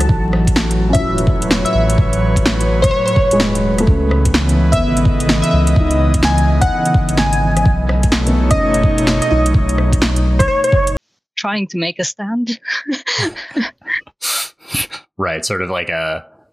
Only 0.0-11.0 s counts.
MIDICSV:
0, 0, Header, 1, 6, 480
1, 0, Start_track
1, 0, Tempo, 472441
1, 93, Time_signature, 4, 2, 24, 8
1, 11145, End_track
2, 0, Start_track
2, 0, Title_t, "Digital synth lead"
2, 0, Program_c, 0, 84
2, 946, Note_on_c, 0, 76, 94
2, 1203, Note_off_c, 0, 76, 0
2, 1675, Note_on_c, 0, 76, 89
2, 1737, Note_off_c, 0, 76, 0
2, 1755, Note_on_c, 0, 76, 76
2, 1859, Note_off_c, 0, 76, 0
2, 2868, Note_on_c, 0, 73, 91
2, 2948, Note_off_c, 0, 73, 0
2, 2955, Note_on_c, 0, 73, 86
2, 3083, Note_off_c, 0, 73, 0
2, 3104, Note_on_c, 0, 73, 91
2, 3444, Note_off_c, 0, 73, 0
2, 4796, Note_on_c, 0, 76, 92
2, 5048, Note_off_c, 0, 76, 0
2, 5508, Note_on_c, 0, 76, 87
2, 5573, Note_off_c, 0, 76, 0
2, 5597, Note_on_c, 0, 76, 77
2, 5700, Note_off_c, 0, 76, 0
2, 6347, Note_on_c, 0, 80, 91
2, 6595, Note_off_c, 0, 80, 0
2, 6719, Note_on_c, 0, 78, 97
2, 7052, Note_off_c, 0, 78, 0
2, 7302, Note_on_c, 0, 80, 94
2, 7778, Note_off_c, 0, 80, 0
2, 8644, Note_on_c, 0, 75, 95
2, 8892, Note_off_c, 0, 75, 0
2, 9364, Note_on_c, 0, 75, 90
2, 9421, Note_off_c, 0, 75, 0
2, 9453, Note_on_c, 0, 75, 76
2, 9548, Note_off_c, 0, 75, 0
2, 10558, Note_on_c, 0, 73, 92
2, 10633, Note_off_c, 0, 73, 0
2, 10645, Note_on_c, 0, 73, 91
2, 10769, Note_off_c, 0, 73, 0
2, 10810, Note_on_c, 0, 73, 93
2, 11137, Note_off_c, 0, 73, 0
2, 11145, End_track
3, 0, Start_track
3, 0, Title_t, "Upright piano"
3, 0, Program_c, 1, 0
3, 0, Control_c, 1, 64, 127
3, 0, Note_on_c, 1, 63, 73
3, 105, Control_c, 1, 64, 0
3, 294, Note_off_c, 1, 63, 0
3, 301, Control_c, 1, 64, 127
3, 907, Note_on_c, 1, 61, 63
3, 953, Note_on_c, 1, 64, 54
3, 1009, Note_on_c, 1, 66, 52
3, 2515, Note_off_c, 1, 61, 0
3, 2539, Note_off_c, 1, 64, 0
3, 2566, Note_off_c, 1, 66, 0
3, 3380, Note_on_c, 1, 56, 76
3, 3861, Note_on_c, 1, 57, 68
3, 3912, Note_on_c, 1, 61, 54
3, 3945, Control_c, 1, 64, 0
3, 4116, Control_c, 1, 64, 127
3, 4132, Note_off_c, 1, 56, 0
3, 4146, Note_off_c, 1, 57, 0
3, 4173, Note_off_c, 1, 61, 0
3, 4802, Note_on_c, 1, 59, 52
3, 5888, Note_on_c, 1, 63, 54
3, 6422, Note_off_c, 1, 59, 0
3, 7498, Note_off_c, 1, 63, 0
3, 7785, Control_c, 1, 64, 0
3, 7969, Control_c, 1, 64, 127
3, 8405, Note_on_c, 1, 59, 52
3, 8632, Note_on_c, 1, 61, 55
3, 9456, Note_on_c, 1, 63, 80
3, 10019, Note_off_c, 1, 59, 0
3, 10243, Note_off_c, 1, 61, 0
3, 11076, Note_off_c, 1, 63, 0
3, 11145, End_track
4, 0, Start_track
4, 0, Title_t, "Analog synth pad"
4, 0, Program_c, 2, 89
4, 0, Note_on_c, 2, 52, 84
4, 0, Note_on_c, 2, 54, 78
4, 0, Note_on_c, 2, 66, 78
4, 0, Note_on_c, 2, 69, 74
4, 95, Note_on_c, 2, 45, 72
4, 529, Note_on_c, 2, 71, 74
4, 803, Note_on_c, 2, 73, 82
4, 1113, Note_off_c, 2, 66, 0
4, 1447, Note_off_c, 2, 69, 0
4, 1652, Note_off_c, 2, 52, 0
4, 3930, Note_off_c, 2, 54, 0
4, 3934, Note_off_c, 2, 45, 0
4, 3944, Note_on_c, 2, 49, 76
4, 4007, Note_on_c, 2, 52, 72
4, 4013, Note_on_c, 2, 59, 85
4, 4634, Note_on_c, 2, 75, 72
4, 4780, Note_off_c, 2, 73, 0
4, 5485, Note_off_c, 2, 71, 0
4, 7774, Note_off_c, 2, 52, 0
4, 7778, Note_off_c, 2, 49, 0
4, 7782, Note_on_c, 2, 47, 86
4, 7843, Note_on_c, 2, 57, 81
4, 8104, Note_on_c, 2, 73, 76
4, 8207, Note_on_c, 2, 63, 80
4, 9018, Note_off_c, 2, 59, 0
4, 9064, Note_off_c, 2, 75, 0
4, 11134, Note_off_c, 2, 73, 0
4, 11135, Note_off_c, 2, 57, 0
4, 11135, Note_off_c, 2, 63, 0
4, 11137, Note_off_c, 2, 47, 0
4, 11145, End_track
5, 0, Start_track
5, 0, Title_t, "Sub bass"
5, 0, Program_c, 3, 38
5, 93, Note_on_c, 3, 33, 94
5, 1042, Note_off_c, 3, 33, 0
5, 1057, Note_on_c, 3, 28, 79
5, 1665, Note_off_c, 3, 28, 0
5, 1769, Note_on_c, 3, 33, 100
5, 1997, Note_off_c, 3, 33, 0
5, 2011, Note_on_c, 3, 33, 93
5, 2960, Note_off_c, 3, 33, 0
5, 3357, Note_on_c, 3, 28, 87
5, 3919, Note_off_c, 3, 28, 0
5, 3933, Note_on_c, 3, 37, 92
5, 4882, Note_off_c, 3, 37, 0
5, 4894, Note_on_c, 3, 32, 79
5, 5504, Note_off_c, 3, 32, 0
5, 5614, Note_on_c, 3, 37, 99
5, 5839, Note_off_c, 3, 37, 0
5, 5857, Note_on_c, 3, 37, 94
5, 6804, Note_off_c, 3, 37, 0
5, 7202, Note_on_c, 3, 32, 83
5, 7761, Note_off_c, 3, 32, 0
5, 7776, Note_on_c, 3, 35, 96
5, 8723, Note_off_c, 3, 35, 0
5, 8732, Note_on_c, 3, 30, 76
5, 9343, Note_off_c, 3, 30, 0
5, 9459, Note_on_c, 3, 35, 101
5, 9681, Note_off_c, 3, 35, 0
5, 9698, Note_on_c, 3, 35, 97
5, 10644, Note_off_c, 3, 35, 0
5, 10895, Note_on_c, 3, 30, 100
5, 11134, Note_off_c, 3, 30, 0
5, 11145, End_track
6, 0, Start_track
6, 0, Title_t, "Drums"
6, 4, Note_on_c, 9, 37, 36
6, 4, Note_on_c, 9, 42, 56
6, 92, Note_on_c, 9, 36, 117
6, 105, Note_off_c, 9, 37, 0
6, 105, Note_off_c, 9, 42, 0
6, 193, Note_off_c, 9, 36, 0
6, 335, Note_on_c, 9, 37, 35
6, 437, Note_off_c, 9, 37, 0
6, 481, Note_on_c, 9, 36, 60
6, 484, Note_on_c, 9, 42, 54
6, 568, Note_on_c, 9, 38, 106
6, 582, Note_off_c, 9, 36, 0
6, 585, Note_off_c, 9, 42, 0
6, 670, Note_off_c, 9, 38, 0
6, 719, Note_on_c, 9, 42, 30
6, 821, Note_off_c, 9, 42, 0
6, 960, Note_on_c, 9, 36, 109
6, 962, Note_on_c, 9, 37, 33
6, 962, Note_on_c, 9, 42, 53
6, 1062, Note_off_c, 9, 36, 0
6, 1063, Note_off_c, 9, 37, 0
6, 1063, Note_off_c, 9, 42, 0
6, 1200, Note_on_c, 9, 42, 43
6, 1291, Note_on_c, 9, 36, 102
6, 1302, Note_off_c, 9, 42, 0
6, 1392, Note_off_c, 9, 36, 0
6, 1443, Note_on_c, 9, 42, 55
6, 1531, Note_on_c, 9, 38, 107
6, 1544, Note_off_c, 9, 42, 0
6, 1632, Note_off_c, 9, 38, 0
6, 1683, Note_on_c, 9, 42, 42
6, 1785, Note_off_c, 9, 42, 0
6, 1926, Note_on_c, 9, 42, 55
6, 2011, Note_on_c, 9, 36, 117
6, 2028, Note_off_c, 9, 42, 0
6, 2112, Note_off_c, 9, 36, 0
6, 2164, Note_on_c, 9, 42, 30
6, 2265, Note_off_c, 9, 42, 0
6, 2401, Note_on_c, 9, 36, 60
6, 2407, Note_on_c, 9, 42, 52
6, 2495, Note_on_c, 9, 38, 103
6, 2502, Note_off_c, 9, 36, 0
6, 2508, Note_off_c, 9, 42, 0
6, 2597, Note_off_c, 9, 38, 0
6, 2647, Note_on_c, 9, 42, 29
6, 2749, Note_off_c, 9, 42, 0
6, 2881, Note_on_c, 9, 36, 105
6, 2885, Note_on_c, 9, 37, 32
6, 2885, Note_on_c, 9, 42, 52
6, 2983, Note_off_c, 9, 36, 0
6, 2986, Note_off_c, 9, 37, 0
6, 2986, Note_off_c, 9, 42, 0
6, 3126, Note_on_c, 9, 42, 42
6, 3214, Note_on_c, 9, 36, 99
6, 3228, Note_off_c, 9, 42, 0
6, 3315, Note_off_c, 9, 36, 0
6, 3365, Note_on_c, 9, 42, 53
6, 3452, Note_on_c, 9, 38, 107
6, 3467, Note_off_c, 9, 42, 0
6, 3554, Note_off_c, 9, 38, 0
6, 3610, Note_on_c, 9, 42, 42
6, 3712, Note_off_c, 9, 42, 0
6, 3844, Note_on_c, 9, 37, 35
6, 3844, Note_on_c, 9, 42, 53
6, 3934, Note_on_c, 9, 36, 114
6, 3946, Note_off_c, 9, 37, 0
6, 3946, Note_off_c, 9, 42, 0
6, 4035, Note_off_c, 9, 36, 0
6, 4178, Note_on_c, 9, 37, 34
6, 4279, Note_off_c, 9, 37, 0
6, 4322, Note_on_c, 9, 42, 51
6, 4324, Note_on_c, 9, 36, 57
6, 4411, Note_on_c, 9, 38, 101
6, 4423, Note_off_c, 9, 42, 0
6, 4425, Note_off_c, 9, 36, 0
6, 4512, Note_off_c, 9, 38, 0
6, 4563, Note_on_c, 9, 42, 29
6, 4665, Note_off_c, 9, 42, 0
6, 4804, Note_on_c, 9, 36, 100
6, 4806, Note_on_c, 9, 37, 32
6, 4806, Note_on_c, 9, 42, 50
6, 4905, Note_off_c, 9, 36, 0
6, 4907, Note_off_c, 9, 37, 0
6, 4907, Note_off_c, 9, 42, 0
6, 5047, Note_on_c, 9, 42, 41
6, 5135, Note_on_c, 9, 36, 100
6, 5149, Note_off_c, 9, 42, 0
6, 5236, Note_off_c, 9, 36, 0
6, 5285, Note_on_c, 9, 42, 49
6, 5375, Note_on_c, 9, 38, 100
6, 5387, Note_off_c, 9, 42, 0
6, 5476, Note_off_c, 9, 38, 0
6, 5523, Note_on_c, 9, 42, 42
6, 5624, Note_off_c, 9, 42, 0
6, 5761, Note_on_c, 9, 42, 52
6, 5854, Note_on_c, 9, 36, 109
6, 5863, Note_off_c, 9, 42, 0
6, 5955, Note_off_c, 9, 36, 0
6, 6001, Note_on_c, 9, 42, 29
6, 6102, Note_off_c, 9, 42, 0
6, 6239, Note_on_c, 9, 42, 50
6, 6243, Note_on_c, 9, 36, 56
6, 6327, Note_on_c, 9, 38, 95
6, 6340, Note_off_c, 9, 42, 0
6, 6344, Note_off_c, 9, 36, 0
6, 6428, Note_off_c, 9, 38, 0
6, 6482, Note_on_c, 9, 42, 27
6, 6584, Note_off_c, 9, 42, 0
6, 6723, Note_on_c, 9, 36, 101
6, 6723, Note_on_c, 9, 37, 34
6, 6723, Note_on_c, 9, 42, 50
6, 6824, Note_off_c, 9, 37, 0
6, 6824, Note_off_c, 9, 42, 0
6, 6825, Note_off_c, 9, 36, 0
6, 6965, Note_on_c, 9, 42, 41
6, 7056, Note_on_c, 9, 36, 97
6, 7066, Note_off_c, 9, 42, 0
6, 7157, Note_off_c, 9, 36, 0
6, 7200, Note_on_c, 9, 42, 51
6, 7289, Note_on_c, 9, 38, 97
6, 7302, Note_off_c, 9, 42, 0
6, 7391, Note_off_c, 9, 38, 0
6, 7444, Note_on_c, 9, 42, 42
6, 7546, Note_off_c, 9, 42, 0
6, 7687, Note_on_c, 9, 37, 35
6, 7687, Note_on_c, 9, 42, 53
6, 7777, Note_on_c, 9, 36, 108
6, 7788, Note_off_c, 9, 37, 0
6, 7788, Note_off_c, 9, 42, 0
6, 7878, Note_off_c, 9, 36, 0
6, 8018, Note_on_c, 9, 37, 36
6, 8120, Note_off_c, 9, 37, 0
6, 8161, Note_on_c, 9, 42, 50
6, 8165, Note_on_c, 9, 36, 56
6, 8248, Note_on_c, 9, 38, 93
6, 8263, Note_off_c, 9, 42, 0
6, 8267, Note_off_c, 9, 36, 0
6, 8350, Note_off_c, 9, 38, 0
6, 8399, Note_on_c, 9, 42, 29
6, 8501, Note_off_c, 9, 42, 0
6, 8643, Note_on_c, 9, 37, 36
6, 8643, Note_on_c, 9, 42, 51
6, 8645, Note_on_c, 9, 36, 97
6, 8744, Note_off_c, 9, 37, 0
6, 8744, Note_off_c, 9, 42, 0
6, 8747, Note_off_c, 9, 36, 0
6, 8882, Note_on_c, 9, 42, 43
6, 8976, Note_on_c, 9, 36, 95
6, 8983, Note_off_c, 9, 42, 0
6, 9078, Note_off_c, 9, 36, 0
6, 9125, Note_on_c, 9, 42, 52
6, 9215, Note_on_c, 9, 38, 99
6, 9226, Note_off_c, 9, 42, 0
6, 9316, Note_off_c, 9, 38, 0
6, 9366, Note_on_c, 9, 42, 42
6, 9468, Note_off_c, 9, 42, 0
6, 9610, Note_on_c, 9, 42, 54
6, 9696, Note_on_c, 9, 36, 113
6, 9711, Note_off_c, 9, 42, 0
6, 9797, Note_off_c, 9, 36, 0
6, 9846, Note_on_c, 9, 42, 30
6, 9939, Note_on_c, 9, 37, 37
6, 9948, Note_off_c, 9, 42, 0
6, 10041, Note_off_c, 9, 37, 0
6, 10085, Note_on_c, 9, 36, 56
6, 10090, Note_on_c, 9, 42, 54
6, 10177, Note_on_c, 9, 38, 99
6, 10186, Note_off_c, 9, 36, 0
6, 10191, Note_off_c, 9, 42, 0
6, 10279, Note_off_c, 9, 38, 0
6, 10327, Note_on_c, 9, 42, 31
6, 10429, Note_off_c, 9, 42, 0
6, 10564, Note_on_c, 9, 36, 100
6, 10569, Note_on_c, 9, 37, 38
6, 10569, Note_on_c, 9, 42, 54
6, 10666, Note_off_c, 9, 36, 0
6, 10670, Note_off_c, 9, 37, 0
6, 10670, Note_off_c, 9, 42, 0
6, 10810, Note_on_c, 9, 42, 44
6, 10895, Note_on_c, 9, 36, 96
6, 10912, Note_off_c, 9, 42, 0
6, 10996, Note_off_c, 9, 36, 0
6, 11045, Note_on_c, 9, 42, 54
6, 11145, Note_off_c, 9, 42, 0
6, 11145, End_track
0, 0, End_of_file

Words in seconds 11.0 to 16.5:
trying to make a stand. right, sort of like a